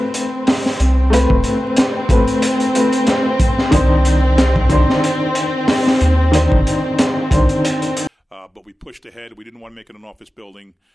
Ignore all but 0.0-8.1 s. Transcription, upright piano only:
0, 0, Header, 1, 2, 480
1, 0, Start_track
1, 0, Key_signature, 0, "minor"
1, 0, Tempo, 652174
1, 821, Time_signature, 4, 2, 24, 8
1, 5942, End_track
2, 0, Start_track
2, 0, Title_t, "Upright piano"
2, 0, Program_c, 0, 0
2, 0, Control_c, 0, 64, 127
2, 0, Note_on_c, 0, 57, 83
2, 0, Note_on_c, 0, 60, 82
2, 0, Note_on_c, 0, 71, 96
2, 790, Note_off_c, 0, 57, 0
2, 796, Note_off_c, 0, 60, 0
2, 803, Note_off_c, 0, 71, 0
2, 810, Note_on_c, 0, 57, 89
2, 822, Note_on_c, 0, 60, 82
2, 836, Note_on_c, 0, 71, 100
2, 1509, Note_off_c, 0, 57, 0
2, 1515, Note_off_c, 0, 60, 0
2, 1523, Note_off_c, 0, 71, 0
2, 1538, Note_on_c, 0, 57, 78
2, 1546, Note_on_c, 0, 60, 71
2, 1551, Note_on_c, 0, 71, 88
2, 1993, Note_off_c, 0, 57, 0
2, 1997, Note_off_c, 0, 60, 0
2, 2000, Note_off_c, 0, 71, 0
2, 2016, Note_on_c, 0, 57, 77
2, 2022, Note_on_c, 0, 60, 69
2, 2029, Note_on_c, 0, 71, 82
2, 2124, Note_off_c, 0, 57, 0
2, 2127, Note_off_c, 0, 60, 0
2, 2130, Note_off_c, 0, 71, 0
2, 2730, Note_on_c, 0, 51, 101
2, 2743, Note_on_c, 0, 62, 94
2, 2749, Control_c, 0, 64, 0
2, 2758, Note_on_c, 0, 72, 108
2, 2871, Control_c, 0, 64, 127
2, 3429, Note_off_c, 0, 51, 0
2, 3436, Note_off_c, 0, 62, 0
2, 3443, Note_off_c, 0, 72, 0
2, 3451, Note_on_c, 0, 51, 89
2, 3465, Note_on_c, 0, 62, 83
2, 3478, Note_on_c, 0, 72, 104
2, 4630, Note_off_c, 0, 51, 0
2, 4637, Note_off_c, 0, 62, 0
2, 4643, Note_off_c, 0, 72, 0
2, 4648, Note_on_c, 0, 51, 86
2, 4662, Note_on_c, 0, 62, 80
2, 4675, Note_on_c, 0, 72, 99
2, 5348, Note_off_c, 0, 51, 0
2, 5355, Note_off_c, 0, 62, 0
2, 5362, Note_off_c, 0, 72, 0
2, 5375, Note_on_c, 0, 51, 72
2, 5384, Note_on_c, 0, 62, 66
2, 5390, Note_on_c, 0, 72, 87
2, 5832, Note_off_c, 0, 51, 0
2, 5837, Note_off_c, 0, 62, 0
2, 5839, Note_off_c, 0, 72, 0
2, 5942, End_track
0, 0, End_of_file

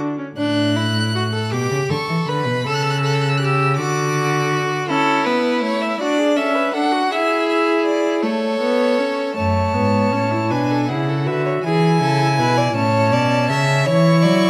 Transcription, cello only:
0, 0, Header, 1, 2, 480
1, 0, Start_track
1, 0, Key_signature, 2, "major"
1, 0, Tempo, 758534
1, 236, Time_signature, 6, 3, 24, 8
1, 2153, Tempo, 741656
1, 5033, Tempo, 758534
1, 7433, Tempo, 740741
1, 9279, End_track
2, 0, Start_track
2, 0, Title_t, "Cello"
2, 0, Program_c, 0, 42
2, 235, Note_on_c, 0, 45, 72
2, 964, Note_on_c, 0, 47, 71
2, 974, Note_off_c, 0, 45, 0
2, 1079, Note_off_c, 0, 47, 0
2, 1082, Note_on_c, 0, 49, 63
2, 1130, Note_off_c, 0, 49, 0
2, 1199, Note_on_c, 0, 50, 67
2, 1247, Note_off_c, 0, 50, 0
2, 1318, Note_on_c, 0, 52, 68
2, 1366, Note_off_c, 0, 52, 0
2, 1438, Note_on_c, 0, 50, 71
2, 1557, Note_on_c, 0, 47, 64
2, 1566, Note_off_c, 0, 50, 0
2, 1678, Note_on_c, 0, 49, 71
2, 1687, Note_off_c, 0, 47, 0
2, 2396, Note_on_c, 0, 50, 77
2, 2406, Note_off_c, 0, 49, 0
2, 3114, Note_off_c, 0, 50, 0
2, 5992, Note_on_c, 0, 42, 60
2, 6217, Note_off_c, 0, 42, 0
2, 6232, Note_on_c, 0, 44, 60
2, 6469, Note_off_c, 0, 44, 0
2, 6473, Note_on_c, 0, 45, 59
2, 6716, Note_on_c, 0, 47, 63
2, 6726, Note_off_c, 0, 45, 0
2, 6958, Note_on_c, 0, 49, 65
2, 6967, Note_off_c, 0, 47, 0
2, 7193, Note_on_c, 0, 50, 69
2, 7203, Note_off_c, 0, 49, 0
2, 7426, Note_off_c, 0, 50, 0
2, 7429, Note_on_c, 0, 52, 72
2, 7668, Note_on_c, 0, 49, 70
2, 7678, Note_off_c, 0, 52, 0
2, 7911, Note_on_c, 0, 47, 70
2, 7921, Note_off_c, 0, 49, 0
2, 8147, Note_off_c, 0, 47, 0
2, 8151, Note_on_c, 0, 45, 76
2, 8388, Note_on_c, 0, 47, 76
2, 8398, Note_off_c, 0, 45, 0
2, 8630, Note_on_c, 0, 49, 75
2, 8640, Note_off_c, 0, 47, 0
2, 8871, Note_on_c, 0, 52, 84
2, 8881, Note_off_c, 0, 49, 0
2, 9110, Note_on_c, 0, 54, 81
2, 9120, Note_off_c, 0, 52, 0
2, 9279, Note_off_c, 0, 54, 0
2, 9279, End_track
0, 0, End_of_file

